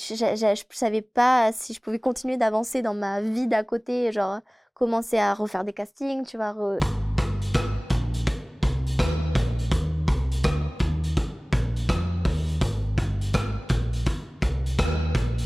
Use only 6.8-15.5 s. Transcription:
6.82 G#1, kick, closed hi-hat
7.18 G1, kick, cross-stick, closed hi-hat
7.41 closed hi-hat
7.54 G#1, kick, cross-stick, closed hi-hat
7.89 A#1, kick, closed hi-hat
8.14 closed hi-hat
8.26 kick, closed hi-hat
8.63 C2, kick, closed hi-hat
8.86 closed hi-hat
8.99 D#2, kick, cross-stick, closed hi-hat
9.35 A#1, kick, closed hi-hat
9.59 closed hi-hat
9.72 D#2, kick, closed hi-hat
10.08 C2, kick, closed hi-hat
10.31 closed hi-hat
10.43 D2, kick, cross-stick, closed hi-hat
10.79 D#2, kick, closed hi-hat
11.03 closed hi-hat
11.16 kick, closed hi-hat
11.53 A#1, kick, closed hi-hat
11.76 closed hi-hat
11.89 F2, kick, cross-stick, closed hi-hat
12.25 D#2, kick, open hi-hat
12.48 closed hi-hat
12.61 G#1, kick, closed hi-hat
12.98 G1, kick, closed hi-hat
13.21 closed hi-hat
13.33 G#1, kick, cross-stick, closed hi-hat
13.69 A#1, kick, closed hi-hat
13.93 closed hi-hat
14.06 kick, closed hi-hat
14.42 C2, kick, closed hi-hat
14.66 closed hi-hat
14.78 D#2, kick, cross-stick, closed hi-hat
15.14 A#1, kick, closed hi-hat
15.38 closed hi-hat

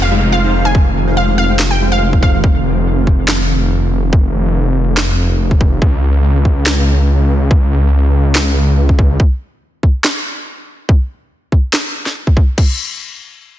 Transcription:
Already playing: F1 D#3 G#3 C4 F4, downlifter
0.02 F5
0.11 G#3 D#4 F4 C5 F5
0.32 F5
0.44 G#3 D#4 F4 C5 F5
0.65 G#5
0.75 G#3 D#4 F4 C5 F5, kick
1.07 G#3 D#4 F4 C5 F5
1.17 F5
1.38 F5
1.50 G#3 D#4 F4 C5 G5
1.59 snare, clap
1.71 G5
1.80 G#3 D#4 F4 C5 F5
1.92 F5
2.13 G#3 D#4 F4 C5 F5, kick
2.23 F5, kick
2.44 kick
3.07 kick
3.28 snare, clap
4.13 kick
4.97 snare, clap
5.51 kick
5.61 kick
5.82 C#2, kick
6.45 kick
6.66 snare, clap
7.51 kick
8.35 snare, clap
8.89 kick
8.99 kick
9.20 kick
9.83 kick
10.04 snare, clap
10.89 kick
11.52 kick
11.73 snare, clap
12.06 snare
12.27 kick
12.37 kick
12.58 kick, crash

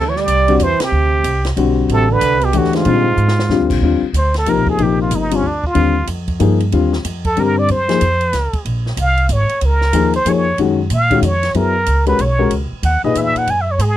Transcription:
Already playing: D2 A4
0.08 E3 C#5
0.16 G3 D5, snare
0.27 C2, hi-hat pedal, ride
0.48 D3 G3 C4 F#4, ride
0.59 E2 E3 C5, hi-hat pedal, ride
0.80 C3 G4, muted upright bass stroke, snare, ride
0.92 D2
1.23 C2, hi-hat pedal, ride
1.45 snare, ride
1.56 B1 D3 G3 C4 F#4, ride
1.88 A1 C3, ride
1.93 A4
2.11 D3 B4
2.21 C2, hi-hat pedal, ride
2.41 B2 G4, ride
2.53 D2 A2 E3 A3 D4 G4, hi-hat pedal, ride
2.57 F#4
2.64 snare
2.73 G#2 F4, snare, ride
2.85 A#2 D3 G3 C4 F4, ride
3.17 G#2, hi-hat pedal
3.28 snare
3.39 snare
3.49 F2 D3 G3 C4 F4, snare
3.61 D2
3.70 A#1, kick, crash
3.82 D#2 D3 G3 C4 F4
4.02 muted upright bass stroke
4.13 D2, hi-hat pedal, ride
4.17 C5
4.34 A4, snare, ride
4.46 C2 C3 F3 A#3 D#4 A#4, hi-hat pedal, ride
4.56 A#1
4.67 G1 G#4, kick
4.78 A#1 C3 F3 A#3 D#4, ride
4.83 G4
5.02 F4
5.10 G1, hi-hat pedal, ride
5.15 D#4
5.31 D3 G3 C4 F4, ride
5.36 C#4
5.43 D2
5.47 D4
5.64 F4, kick
5.74 D#2 D3 G3 C4 F4, ride
6.07 F2, hi-hat pedal, ride
6.28 kick, ride
6.40 G2 F3 A#3 D#4 G#4, hi-hat pedal, ride
6.60 ride
6.72 D#2 D3 G3 C4 F4, ride
6.93 snare
7.05 F2, hi-hat pedal, ride
7.25 A4, kick, ride
7.36 G2 D3 G3 C4 G4 A#4, ride
7.59 D5
7.68 F#2 C5, ride
7.88 F3 A#3 D#4 G#4, snare, ride
8.01 F2, hi-hat pedal, ride
8.21 ride
8.33 C#2, snare, hi-hat pedal, ride
8.53 muted upright bass stroke, kick, ride
8.65 A#1, ride
8.86 snare
8.97 C2, hi-hat pedal, ride
9.01 F5
9.17 ride
9.29 G#1 C#5, hi-hat pedal, ride
9.49 ride
9.61 C#2, ride
9.65 A#4
9.81 snare
9.93 D#2 F3 A#3 D#4 G#4, hi-hat pedal, ride
10.13 C5, ride
10.25 F2 F3 A#3 D#4 G#4, hi-hat pedal, ride
10.29 C#5
10.58 F#2 D#3 G#3 C#4 F#4, ride
10.90 A#2, hi-hat pedal, ride
10.94 F5
11.10 D#3 G#3 C#4 F#4, kick, ride
11.22 F2 C#5, hi-hat pedal, ride
11.43 snare, ride
11.54 F#2 F#3 B3 E4 G#4 A#4, ride
11.86 C#2, hi-hat pedal, ride
12.06 G#3 C#4 F#4 A#4 B4, ride
12.19 B1 C#5, hi-hat pedal, ride
12.38 G#3 C#4 F#4 A#4
12.51 C#2, ride
12.72 muted upright bass stroke
12.83 D#2 F#5, ride
13.03 A#2 D#4 G#4 B4 D#5, muted upright bass stroke
13.15 E2 E5, hi-hat pedal, ride
13.35 F#5, muted upright bass stroke, ride
13.47 F#2 G#5, ride
13.62 E5
13.72 C#5
13.78 G#2 G#4, hi-hat pedal, ride

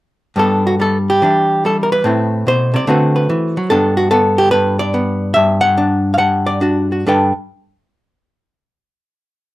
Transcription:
0.36 G2 G3 B3 D4 A4
0.67 F#4
0.80 G3 A4
1.10 G4
1.22 E3 G3 D4 E4
1.65 G3 A4
1.83 A#4
1.92 B4
2.04 A2 A3 C4 E4
2.47 B2 C5
2.74 C3 D5
2.87 D3 A3 C4 F#4 B4
3.16 B4
3.29 E3
3.57 F#3
3.70 G2 B3 D4 A4
3.97 F#4
4.11 B3 A4
4.38 G4
4.51 G2 B4
4.79 D5
4.94 B3
5.34 G2 E5
5.61 F#5
5.78 D4
6.14 F5
6.18 G2 F#5
6.46 D5
6.61 D4 F#4
6.92 F#4
7.07 G2 D4 A4 B4 G5

